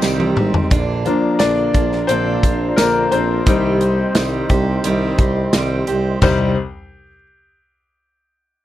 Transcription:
Already playing: G3 C4 D#4 G4 D#5 C6
0.01 C2 C3 D#3 G3 C4 G4, snare, tambourine
0.20 high tom
0.36 G#1 G3 C4 G4, mid tom
0.54 floor tom
0.70 A#1 A#2 D3 A#3 D4 F4 D5 A#5, kick, closed hi-hat
1.05 F3 A#3 D4 F4, closed hi-hat
1.39 A#1 D3 A#3 D4 F4 D5, snare, closed hi-hat, tambourine
1.73 A#1 A#3 D4 F4, kick, closed hi-hat
1.92 snare
2.07 A#1 A#2 D3 A#3 C4 D4 F4 C5, closed hi-hat
2.43 A#1 A#3 D4 F4, kick, closed hi-hat
2.76 A#1 D3 A#3 D4 F4 A#4, snare, closed hi-hat, tambourine
3.11 A#1 A#3 C4 D4 F4 C5, closed hi-hat
3.46 C2 C3 D#3 G3 C4 D#4 G4 D#5 C6, kick, closed hi-hat
3.81 G3 C4 G4, closed hi-hat
4.15 C2 D#3 G3 C4 G4, snare, closed hi-hat, tambourine
4.49 C2 G3 C4 G4, kick, closed hi-hat
4.84 C2 C3 D#3 G3 C4 G4, closed hi-hat
5.18 C2 G3 C4 G4, kick, closed hi-hat
5.53 C2 D#3 G3 C4 G4, snare, closed hi-hat, tambourine
5.87 C2 G3 C4 G4, closed hi-hat
6.22 C2 C3 D#3 G3 C4 D#4 G4 C5 G5, kick, floor tom, tambourine, crash

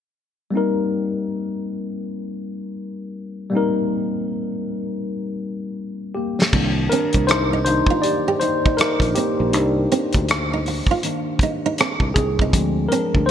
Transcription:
0.51 G3 A#3 C4
0.56 D#4 A#4
3.50 G3 A#3 C4
3.55 D#4 A#4
6.15 A#3 G4
6.42 snare
6.53 C2 D#3 A#3 D4, kick, crash
6.89 C4 D4 A#4, closed hi-hat
7.13 C2, kick, closed hi-hat
7.27 D#4 C5, cross-stick, closed hi-hat
7.53 D#4
7.65 D#3 A#3 D4 D#4 C5, muted nylon-string guitar stroke, closed hi-hat
7.87 F4, kick
8.02 G4 D5, closed hi-hat
8.28 G4
8.40 D#4 C5, muted nylon-string guitar stroke, closed hi-hat
8.66 D#4, kick
8.77 D#4 A#4, muted fretless electric bass stroke, cross-stick, closed hi-hat
9.00 A#1, kick, closed hi-hat
9.15 A#3 C4 G4, closed hi-hat
9.40 A#1
9.52 C2 A#3 D4 D#4, closed hi-hat
9.92 C4, closed hi-hat
10.13 D2, kick, closed hi-hat
10.29 cross-stick, closed hi-hat
10.53 D#4
10.66 muted nylon-string guitar stroke, open hi-hat
10.87 kick
10.91 F4
11.03 D#3 A#3 D4, muted nylon-string guitar stroke, closed hi-hat
11.39 D#4, kick, closed hi-hat
11.66 D#4
11.78 C4, cross-stick, closed hi-hat
12.00 C2, kick
12.14 C2 C4 G#4, muted nylon-string guitar stroke, kick, closed hi-hat
12.39 D#4, kick
12.52 D2 F3 G#3 C4, kick, closed hi-hat
12.89 C4 D4 A#4, closed hi-hat
13.15 D2, kick
13.26 C5

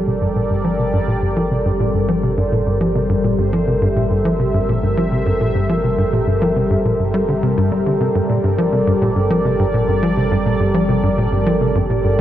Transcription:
Already playing: G1 G3 C4 G4 A4 A#4 C5 D5
0.07 C3
0.21 G2
0.36 A#2
0.50 G2
0.64 F3
0.79 C3
0.93 G2
1.08 A#2
1.22 G2
1.37 F3
1.51 C3
1.66 G2
1.80 A#2
1.95 G2
2.09 F3
2.23 C3
2.38 G2
2.52 A#2
2.66 G2
2.81 F3
2.95 C3
3.09 G2
3.24 A#2
3.38 G2 E5
3.53 F3
3.67 C3
3.82 G2
3.96 A#2
4.11 G2
4.25 F3
4.39 C3
4.54 G2
4.68 A#2
4.83 G2
4.97 F3
5.12 C3
5.26 G2
5.40 A#2
5.55 G2
5.69 F3
5.84 C3
5.98 G2
6.13 A#2
6.27 G2
6.42 F3
6.56 C3
6.70 G2
6.85 A#2
7.00 G2
7.14 G3
7.28 D3
7.43 C3
7.57 G2
7.72 G3
7.86 D3
8.00 G1 C3 D5
8.15 G2
8.29 A#2
8.44 G2
8.58 F3
8.73 C3
8.87 G2
9.02 A#2
9.16 G2
9.30 F3
9.45 C3
9.59 G2
9.74 A#2
9.88 G2
10.03 F3
10.17 C3
10.31 G2
10.46 A#2
10.60 G2
10.75 F3
10.89 C3
11.03 G2
11.18 A#2
11.32 G2
11.47 F3
11.61 C3
11.75 G2
11.90 A#2
12.04 G2

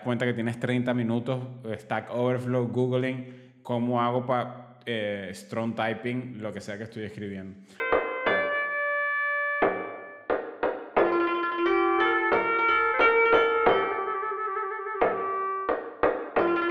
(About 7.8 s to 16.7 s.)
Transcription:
Already playing: A#4 C5
7.92 frame drum
8.26 D5, frame drum
9.62 frame drum
10.30 frame drum
10.63 frame drum
10.96 F4, frame drum
11.05 F4
11.12 F4
11.20 F4
11.27 F4
11.34 F4
11.43 F4
11.52 F4
11.58 F4
11.66 G4
11.98 A4
12.05 A#4
12.12 A4
12.32 A#4, frame drum
12.59 A#4
12.68 A4
12.94 C5
12.99 A#4, frame drum
13.25 A#4
13.33 A4, frame drum
13.66 G4, frame drum
13.75 A4
13.84 G4
13.91 A4
13.98 G4
14.07 A4
14.14 G4
14.23 A4
14.32 G4
14.37 A4
14.47 G4
14.56 A4
14.63 G4
14.71 A4
14.79 G4
14.86 A4
14.95 G4
15.01 A4, frame drum
15.12 G4
15.69 frame drum
16.03 frame drum
16.36 F4, frame drum
16.47 F4
16.56 F4
16.62 F4

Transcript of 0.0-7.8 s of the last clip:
cuenta que tienes 30 minutos eh, Stack Overflow, Googling, cómo hago para strong typing, lo que sea que estoy escribiendo.